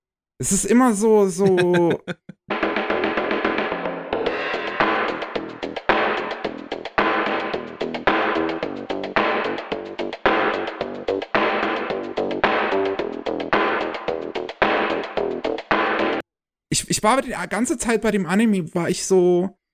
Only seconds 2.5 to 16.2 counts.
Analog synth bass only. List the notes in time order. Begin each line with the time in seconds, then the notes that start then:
2.63 E1
2.90 E1
3.17 E1
3.44 E1
4.26 E1
4.54 E1
4.81 E1
5.08 E1
5.36 E1
5.63 E1
5.90 E1
6.17 E1
6.45 E1
6.72 E1
6.99 E1
7.26 E1
7.54 E1
7.81 E1
8.08 E1
8.35 E2
8.63 G1
8.90 G1
9.17 G1
9.45 G1
9.72 G1
9.99 G1
10.26 G1
10.54 G1
10.81 G1
11.08 G1
11.35 G1
11.63 G1
11.90 G1
12.17 G1
12.45 G1
12.72 G2
12.99 E1
13.26 E1
13.54 E1
13.81 E1
14.08 E1
14.35 E1
14.63 E1
14.90 E1
15.17 E1
15.45 E1
15.72 E1
15.99 E1